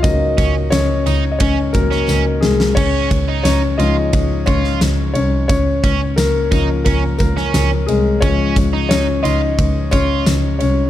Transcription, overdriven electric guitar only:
\new Staff \with { instrumentName = "Overdriven electric guitar" } { \time 4/4 \key des \major \tempo 4 = 88 r8 des'16 r8. ees'16 r16 des'16 r8 des'8 r8. | des'8 r16 ees'8 r16 f'16 r8. f'8 r4 | r8 des'16 r8. ees'16 r16 des'16 r8 des'8 r8. | des'8 r16 ees'8 r16 f'16 r8. f'8 r4 | }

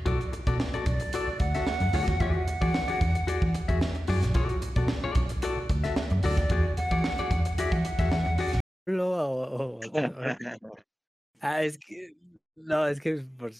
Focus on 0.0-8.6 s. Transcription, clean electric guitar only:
\new Staff \with { instrumentName = "Clean electric guitar" } { \time 4/4 \key b \dorian \tempo 4 = 112 <fis' a' d''>16 r8 <fis' a' d''>16 r16 <fis' a' d''>16 r8 <fis' a' d''>16 r8 <fis' a' e''>16 r8 <fis' a' d''>16 r16 | <fis' gis' d''>16 r8 <fis' gis' d''>16 r16 <fis' gis' d''>16 r8 <fis' gis' d''>16 r8 <fis' gis' e''>16 r8 <fis' gis' d''>16 r16 | <fis' a' d''>16 r8 <fis' a' d''>16 r16 <fis' a' d''>16 r8 <fis' a' d''>16 r8 <fis' a' e''>16 r8 <fis' a' d''>16 r16 | <fis' gis' d''>16 r8 <fis' gis' d''>16 r16 <fis' gis' d''>16 r8 <fis' gis' d''>16 r8 <fis' gis' e''>16 r8 <fis' gis' d''>16 r16 | }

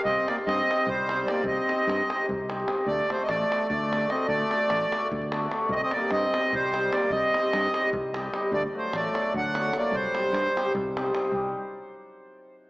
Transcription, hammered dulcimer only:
\new Staff \with { instrumentName = "Hammered dulcimer" } { \time 7/8 \tempo 4 = 149 r8 <c' ees' g' c''>8 r8 <c' ees' g' c''>8 r8 <c' ees' g' c''>8 <c' ees' g' c''>8 | r8 <c' ees' g' c''>8 r8 <c' ees' g' c''>8 r8 <c' ees' g' c''>8 <c' ees' g' c''>8 | r8 <a d' fis' a'>8 r8 <a d' fis' a'>8 r8 <a d' fis' a'>8 <a d' fis' a'>8 | r8 <a d' fis' a'>8 r8 <a d' fis' a'>8 r8 <a d' fis' a'>8 <a d' fis' a'>8 |
r8 <g c' ees' g'>8 r8 <g c' ees' g'>8 r8 <g c' ees' g'>8 <g c' ees' g'>8 | r8 <g c' ees' g'>8 r8 <g c' ees' g'>8 r8 <g c' ees' g'>8 <g c' ees' g'>8 | r8 <fis a d' fis'>8 r8 <fis a d' fis'>8 r8 <fis a d' fis'>8 <fis a d' fis'>8 | r8 <g c' ees' g'>8 r8 <g c' ees' g'>8 r8 <g c' ees' g'>8 <g c' ees' g'>8 |
<g c' ees' g'>8 r2. | }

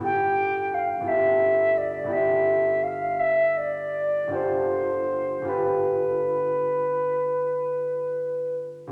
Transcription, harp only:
\new Staff \with { instrumentName = "Harp" } { \time 12/8 \key g \mixolydian \tempo 4. = 53 <g,, b e' g' a'>4. <g,, b e' g' a'>4. <g,, b e' g' a'>2. | <g,, d' f' g' a'>4. <g,, d' f' g' a'>1~ <g,, d' f' g' a'>8 | }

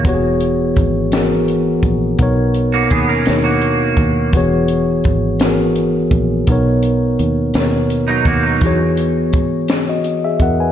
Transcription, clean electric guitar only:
\new Staff \with { instrumentName = "Clean electric guitar" } { \time 6/8 \key e \lydian \tempo 4. = 56 r2. | r8. <ais fis'>16 <b gis'>16 <cis' ais'>8 <ais fis'>4~ <ais fis'>16 | r2. | r2 r16 <fis dis'>16 <ais fis'>16 <fis dis'>16~ |
<fis dis'>16 r2 r8. | }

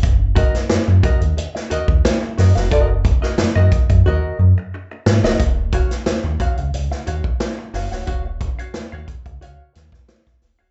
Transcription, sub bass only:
\new Staff \with { instrumentName = "Sub bass" } { \clef bass \time 4/4 \key ees \minor \tempo 4 = 90 ges,,8. r16 ges,16 ges,16 r16 ees,16 r8 ees,16 ees,16 r8 ges,16 f,,16 | ges,,8. r16 ges,16 ges,16 r16 ges,16 ees,16 r16 ges,16 r8. aes,16 d,,16 | ees,,8. r16 ees,16 ees,16 r16 des,16 des,16 r16 ees,16 r8. ges,,16 d,,16 | ees,,8. r16 ees,16 ees,16 r16 des,16 des,16 r16 ees,16 r8. ees,,16 d,,16 | }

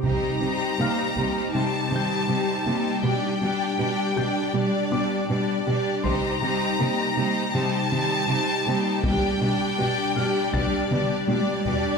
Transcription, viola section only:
\new Staff \with { instrumentName = "Viola section" } { \time 4/4 \key c \dorian \tempo 4 = 80 <g ees'>8 <g ees'>8 <g ees'>8 <g ees'>8 <g ees'>8 <g ees'>8 <g ees'>8 <g ees'>8 | <g d'>8 <g d'>8 <g d'>8 <g d'>8 <g d'>8 <g d'>8 <g d'>8 <g d'>8 | <g ees'>8 <g ees'>8 <g ees'>8 <g ees'>8 <g ees'>8 <g ees'>8 <g ees'>8 <g ees'>8 | <g d'>8 <g d'>8 <g d'>8 <g d'>8 <g d'>8 <g d'>8 <g d'>8 <g d'>8 | }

